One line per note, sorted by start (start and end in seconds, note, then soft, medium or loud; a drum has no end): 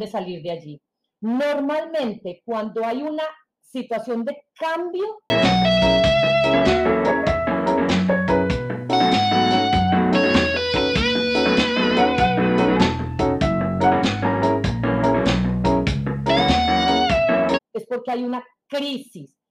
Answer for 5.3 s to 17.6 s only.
5.30 5.41 A#1 medium
5.30 5.49 F#2 medium
5.30 5.48 E3 medium
5.30 5.48 A#3 medium
5.30 5.48 C#4 medium
5.30 5.42 E5 medium
5.42 6.02 B1 medium
5.42 5.64 F#5 medium
5.42 snare medium
5.42 closed hi-hat medium
5.62 7.44 E5 medium
5.62 muted clean electric guitar stroke soft
5.82 5.93 C#4 medium
5.82 5.93 E4 medium
5.82 5.93 G#4 medium
5.82 5.93 A#4 medium
5.82 kick medium
5.82 closed hi-hat medium
6.04 6.63 C#2 medium
6.04 kick loud
6.04 closed hi-hat medium
6.23 muted clean electric guitar stroke soft
6.43 6.54 C#4 medium
6.43 6.54 E4 medium
6.43 6.54 G#4 medium
6.43 6.55 A#4 medium
6.43 closed hi-hat medium
6.54 6.64 F#2 medium
6.54 6.65 E3 medium
6.54 6.65 A#3 medium
6.54 6.65 C#4 medium
6.65 7.25 D#2 medium
6.65 6.85 F#4 medium
6.65 muted clean electric guitar stroke soft
6.65 snare medium
6.65 closed hi-hat medium
6.85 7.09 F#2 medium
6.85 7.09 E3 medium
6.85 7.08 A#3 medium
6.85 7.08 C#4 medium
6.85 7.06 A4 medium
7.04 7.15 C#4 medium
7.04 7.16 E4 medium
7.04 7.16 G#4 medium
7.04 7.16 A#4 medium
7.04 7.27 C#5 medium
7.04 closed hi-hat medium
7.23 7.86 E2 medium
7.23 7.27 D#5 medium
7.23 kick medium
7.23 closed hi-hat medium
7.27 8.06 E5 medium
7.27 muted clean electric guitar stroke soft
7.47 7.70 F#2 medium
7.47 7.70 E3 medium
7.47 7.70 A#3 medium
7.47 7.70 C#4 medium
7.66 7.77 C#4 medium
7.66 7.77 E4 medium
7.66 7.77 G#4 medium
7.66 7.77 A#4 medium
7.66 closed hi-hat medium
7.78 7.95 F#2 medium
7.78 7.95 E3 medium
7.78 7.95 A#3 medium
7.78 7.94 C#4 medium
7.88 8.48 F#2 medium
7.88 snare loud
7.88 closed hi-hat medium
8.09 8.29 C#5 medium
8.09 muted clean electric guitar stroke soft
8.28 8.39 C#4 medium
8.28 8.39 E4 medium
8.28 8.39 G#4 medium
8.28 8.39 A#4 medium
8.28 8.81 B4 medium
8.28 kick medium
8.28 closed hi-hat medium
8.50 9.09 B2 medium
8.50 kick loud
8.50 closed hi-hat medium
8.70 muted clean electric guitar stroke soft
8.89 9.00 C#4 medium
8.89 9.00 D#4 medium
8.89 9.00 F#4 medium
8.89 9.00 A4 medium
8.89 10.11 F#5 medium
8.89 closed hi-hat medium
9.00 9.11 B2 medium
9.00 9.11 F#3 medium
9.00 9.11 A3 medium
9.00 9.11 D#4 medium
9.11 9.71 G#2 medium
9.11 muted clean electric guitar stroke soft
9.11 snare loud
9.11 closed hi-hat medium
9.31 9.55 B2 medium
9.31 9.54 F#3 medium
9.31 9.54 A3 medium
9.31 9.54 D#4 medium
9.51 9.62 C#4 medium
9.51 9.62 D#4 medium
9.51 9.62 F#4 medium
9.51 9.62 A4 medium
9.51 snare soft
9.51 closed hi-hat medium
9.73 10.32 F#2 medium
9.73 muted clean electric guitar stroke soft
9.73 kick loud
9.73 closed hi-hat medium
9.92 10.16 B2 medium
9.92 10.16 F#3 medium
9.92 10.16 A3 medium
9.92 10.15 D#4 medium
10.12 10.23 C#4 medium
10.12 10.23 D#4 medium
10.12 10.23 F#4 medium
10.12 10.23 A4 medium
10.12 10.34 C#5 medium
10.12 closed hi-hat medium
10.23 10.41 B2 medium
10.23 10.41 F#3 medium
10.23 10.40 A3 medium
10.23 10.40 D#4 medium
10.33 10.93 E2 medium
10.33 10.55 C#5 medium
10.33 snare loud
10.33 closed hi-hat medium
10.54 10.75 B4 medium
10.54 muted clean electric guitar stroke soft
10.74 10.85 C#4 medium
10.74 10.85 D#4 medium
10.74 10.85 F#4 medium
10.74 10.85 A4 medium
10.74 10.96 B4 medium
10.74 kick medium
10.74 closed hi-hat medium
10.95 11.55 D#2 medium
10.95 12.77 B4 medium
10.95 kick loud
10.95 closed hi-hat medium
11.15 muted clean electric guitar stroke soft
11.35 11.46 C#4 medium
11.35 11.46 D#4 medium
11.35 11.46 F#4 medium
11.35 11.46 A4 medium
11.35 closed hi-hat medium
11.46 11.56 B2 medium
11.46 11.56 F#3 medium
11.46 11.56 A3 medium
11.46 11.57 D#4 medium
11.57 12.16 D#2 medium
11.57 muted clean electric guitar stroke soft
11.57 snare medium
11.57 closed hi-hat medium
11.76 12.00 B2 medium
11.76 12.00 F#3 medium
11.76 12.00 A3 medium
11.76 11.99 D#4 medium
11.96 12.07 C#4 medium
11.96 12.07 D#4 medium
11.96 12.07 F#4 medium
11.96 12.07 A4 medium
11.96 12.17 F#5 medium
11.96 closed hi-hat medium
12.18 12.78 B1 medium
12.18 12.78 F#5 medium
12.18 muted clean electric guitar stroke soft
12.18 kick medium
12.18 closed hi-hat medium
12.37 12.61 B2 medium
12.37 12.61 F#3 medium
12.37 12.61 A3 medium
12.37 12.61 D#4 medium
12.58 12.69 C#4 medium
12.58 12.69 D#4 medium
12.58 12.69 F#4 medium
12.58 12.69 A4 medium
12.58 closed hi-hat medium
12.68 12.86 B2 medium
12.68 12.86 F#3 medium
12.68 12.85 A3 medium
12.68 12.85 D#4 medium
12.76 12.80 G#5 soft
12.76 closed hi-hat medium
12.80 13.39 E1 medium
12.80 13.39 A5 medium
12.80 snare loud
12.99 muted clean electric guitar stroke soft
13.19 13.30 C#4 medium
13.19 13.30 D#4 medium
13.19 13.30 F#4 medium
13.19 13.30 A4 medium
13.19 kick medium
13.19 closed hi-hat medium
13.41 14.01 F#1 medium
13.41 13.81 E5 medium
13.41 kick loud
13.41 closed hi-hat medium
13.61 muted clean electric guitar stroke soft
13.80 13.91 C#4 medium
13.80 13.91 E4 medium
13.80 13.91 G#4 medium
13.80 13.91 A#4 medium
13.80 14.22 F#5 medium
13.80 closed hi-hat medium
13.92 14.01 F#2 medium
13.92 14.02 E3 medium
13.92 14.02 A#3 medium
13.92 14.02 C#4 medium
14.03 14.62 G#1 medium
14.03 muted clean electric guitar stroke soft
14.03 snare loud
14.03 closed hi-hat medium
14.22 14.46 F#2 medium
14.22 14.46 E3 medium
14.22 14.46 A#3 medium
14.22 14.45 C#4 medium
14.22 15.43 A#5 medium
14.41 14.53 C#4 medium
14.41 14.53 E4 medium
14.41 14.53 G#4 medium
14.41 14.53 A#4 medium
14.41 closed hi-hat medium
14.64 15.23 A#1 medium
14.64 muted clean electric guitar stroke soft
14.64 kick medium
14.64 closed hi-hat medium
14.83 15.07 F#2 medium
14.83 15.07 E3 medium
14.83 15.07 A#3 medium
14.83 15.07 C#4 medium
15.03 15.14 C#4 medium
15.03 15.14 E4 medium
15.03 15.14 G#4 medium
15.03 15.14 A#4 medium
15.03 closed hi-hat medium
15.14 15.32 F#2 medium
15.14 15.32 E3 medium
15.14 15.31 A#3 medium
15.14 15.31 C#4 medium
15.25 15.85 B1 medium
15.25 snare medium
15.25 closed hi-hat medium
15.45 muted clean electric guitar stroke medium
15.64 15.75 C#4 medium
15.64 15.75 E4 medium
15.64 15.75 G#4 medium
15.64 15.75 A#4 medium
15.64 kick medium
15.64 closed hi-hat medium
15.87 16.46 C#2 medium
15.87 kick loud
15.87 closed hi-hat medium
16.07 muted clean electric guitar stroke soft
16.26 16.37 C#4 medium
16.26 16.37 E4 medium
16.26 16.37 G#4 medium
16.26 16.37 A#4 medium
16.26 closed hi-hat medium
16.30 17.14 F#5 loud
16.37 16.47 F#2 medium
16.37 16.47 E3 medium
16.37 16.47 A#3 medium
16.37 16.48 C#4 medium
16.47 17.07 D#2 medium
16.47 muted clean electric guitar stroke soft
16.47 snare loud
16.47 closed hi-hat medium
16.68 16.91 F#2 medium
16.68 16.91 E3 medium
16.68 16.91 A#3 medium
16.68 16.91 C#4 medium
16.87 16.98 C#4 medium
16.87 16.98 E4 medium
16.87 16.98 G#4 medium
16.87 16.98 A#4 medium
16.87 closed hi-hat medium
17.09 17.59 E2 medium
17.09 muted clean electric guitar stroke soft
17.09 kick loud
17.09 closed hi-hat medium
17.14 17.48 E5 loud
17.29 17.53 F#2 medium
17.29 17.52 E3 medium
17.29 17.52 A#3 medium
17.29 17.52 C#4 medium
17.49 17.59 C#4 medium
17.49 17.59 E4 medium
17.49 17.59 G#4 medium
17.49 17.59 A#4 medium
17.49 closed hi-hat medium
17.54 17.59 C#5 medium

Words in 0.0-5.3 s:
de salir de allí. Normalmente, cuando hay una situación de cambio,